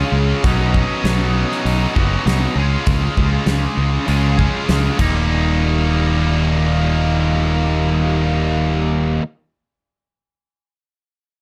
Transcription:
Already playing: C#3 G#3 C#4 F4 G#4
0.12 C#2
0.43 B1 B2 F#3 B3 C#4 D#4, kick, open hi-hat
0.74 kick
1.04 B1, snare, open hi-hat
1.52 snare
1.65 B1, open hi-hat
1.95 F#1 B2 F#3 B3 C#4 D#4, kick
2.26 C2 B2 F#3 B3 C#4 D#4, snare, open hi-hat
2.55 C#2 C#3 G#3 C#4 F4 G#4
2.87 C#2, kick, open hi-hat
3.17 C#2, kick
3.46 C#2, snare, open hi-hat
3.77 C#2
4.07 C#2 C#3 G#3 C#4 F4 G#4, open hi-hat
4.38 C#3 G#3 C#4 F4 G#4, kick
4.69 C#2, snare, open hi-hat
4.98 D#1 D#2 A#2 D#3 G3 A#3 D#4, kick, crash

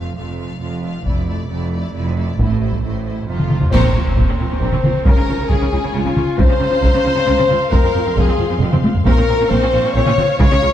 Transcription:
Already playing: F1 F2 A3 F4 F5
0.15 F1 F2 A3 F4 F5
0.39 A3 F4 F5
0.60 F1 F2 A3 F4 F5
0.83 A3 F4 F5
1.05 F1 F2 A3 D4 E4 D5, taiko
1.27 A3 E4 D5
1.49 F1 F2 A3 E4 D5
1.72 A3 E4 D5
1.94 F1 F2 A3 E4 D5
2.17 A3 E4 D5
2.37 A1 A2 A3 C4 E4, taiko
2.42 C5
2.60 A3 E4 C5
2.72 taiko
2.83 A1 A2 A3 E4 C5
3.05 A3 E4 C5
3.26 F1 F2 A3 D#4 F4 C5
3.40 taiko mid
3.50 A3 D#4 C5, taiko mid
3.61 taiko low
3.70 A#1 A#2 C4 C5 A#5 C#6, concert bass drum, taiko, crash, impact
3.84 A#2 C4 C#4
3.95 A#1 A#2 C4 F4
4.06 A#2 C4 C#4
4.17 A#1 A#2 C4, taiko
4.28 A#2 C4 C#4
4.39 A#1 A#2 C4 F4
4.50 A#2 C4 C#4
4.61 A#1 A#2 C4
4.72 A#2 C4 C#4, taiko mid
4.83 A#1 A#2 C4 F4, taiko mid
5.05 C#2 C#3 G#3 C#4 A#4 G#5, taiko
5.16 C#3 C#4
5.27 C#2 C#3 C#4 F4
5.38 C#3 C#4
5.49 C#2 C#3 G#3 C#4 G#4, taiko
5.61 C#3 C#4
5.72 C#2 C#3 C#4 F4
5.83 C#3 C#4
5.93 C#2 C#3 G#3 C#4 F4
6.05 C#3 C#4, taiko mid
6.16 C#2 C#3 C#4 F4, taiko mid
6.37 C#2 C#3 C4 C5 F5 A#5, taiko
6.48 C#3 C4 C#4
6.59 C#2 C#3 C4 F4
6.71 C#3 C4 C#4
6.82 C#2 C#3 C4, taiko
6.94 C#3 C4 C#4
7.04 C#2 C#3 C4 F4
7.16 C#3 C4 C#4
7.26 C#2 C#3 C4
7.38 C#3 C4 C#4, taiko mid
7.49 C#2 C#3 C4 F4, taiko mid
7.71 F1 F2 G#3 C4 A#4 C6, taiko
7.83 F2 C4
7.94 F1 F2 C4 F4
8.05 F2 C4
8.14 F1 F2 G#4, taiko
8.18 G#3 C4 G#4
8.27 F2 C4
8.38 F1 F2 C4 F4
8.50 F2 C4
8.60 F1 F2 G#3 C4
8.72 F2 C4, taiko mid
8.83 F1 F2 C4 F4, taiko high
8.95 taiko low
9.05 A#1 A#2 C4 A#4 F5 C#6, taiko
9.17 A#2 C4 C#4
9.27 A#1 A#2 C4 F4
9.40 A#2 C4 C#4
9.49 A#1 A#2 C4 C5, taiko
9.62 A#2 C4 C#4
9.72 A#1 A#2 C4 F4
9.84 A#2 C4 C#4
9.92 A#1 A#2 C4 C#5
10.06 A#2 C4 C#4, taiko mid
10.17 A#1 A#2 C4 F4, taiko mid
10.38 C#2 C#3 G#3 C#5, taiko
10.51 C#3 G#3 C#4
10.61 C#2 C#3 G#3 F4

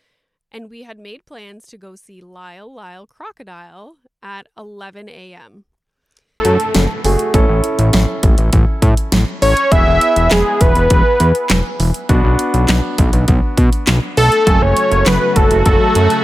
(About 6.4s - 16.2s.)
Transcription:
Already playing: A3 F#4 A4 G#5, downlifter
6.45 F#2, closed hi-hat
6.60 closed hi-hat
6.75 F#1, snare, closed hi-hat
7.04 F#1 A3 F#4 G#4, open hi-hat
7.19 closed hi-hat
7.34 A1 C#4 E4 A4, kick, closed hi-hat
7.49 A1
7.64 closed hi-hat
7.79 A1, closed hi-hat
7.93 A1, snare, closed hi-hat
8.23 A1, kick, closed hi-hat
8.38 A1, closed hi-hat
8.53 A1, kick, closed hi-hat
8.82 A2, kick, closed hi-hat
8.97 closed hi-hat
9.12 A1, snare, closed hi-hat
9.42 A1 C#5, open hi-hat
9.57 closed hi-hat
9.72 E1 B3 E4 G#4 E5, kick, closed hi-hat
9.86 E1
10.01 closed hi-hat
10.16 E1, closed hi-hat
10.31 E1 G#4, snare, clap, closed hi-hat
10.61 E1 B4, kick, closed hi-hat
10.75 E1, closed hi-hat
10.90 E1, kick, closed hi-hat
11.20 E2, closed hi-hat
11.35 closed hi-hat
11.50 E1, snare, clap, closed hi-hat
11.80 E1, open hi-hat
11.94 closed hi-hat
12.09 B1 B3 D4 F#4, kick, closed hi-hat
12.24 B1
12.39 closed hi-hat
12.54 B1, closed hi-hat
12.68 B1, snare, clap, closed hi-hat
12.98 B1, kick, closed hi-hat
13.13 B1, closed hi-hat
13.28 B1, kick, closed hi-hat
13.57 B2, kick, closed hi-hat
13.73 closed hi-hat
13.87 B1, snare, clap, closed hi-hat
14.17 B1 A4, open hi-hat
14.32 closed hi-hat
14.47 F#1 C#3 F#3 A3 F#4 G#5, kick, closed hi-hat
14.62 F#1 C#5
14.77 closed hi-hat
14.91 F#1, closed hi-hat
15.06 F#1 B4, snare, clap, closed hi-hat
15.36 F#1 A4, kick, closed hi-hat
15.51 F#1, closed hi-hat
15.66 F#1 A4, kick, closed hi-hat
15.95 F#2, closed hi-hat
16.10 closed hi-hat

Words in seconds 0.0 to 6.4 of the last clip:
And we had made plans to go see Lyle Lyle Crocodile at 11 a.m.